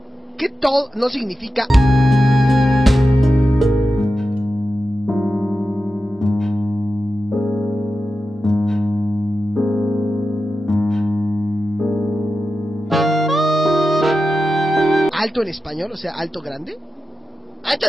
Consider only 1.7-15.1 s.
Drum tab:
HH |xxxxxx|------|------|------|
SD |---o--|------|------|------|
BD |o--o--|------|------|------|

HH |------|------|
SD |------|------|
BD |------|------|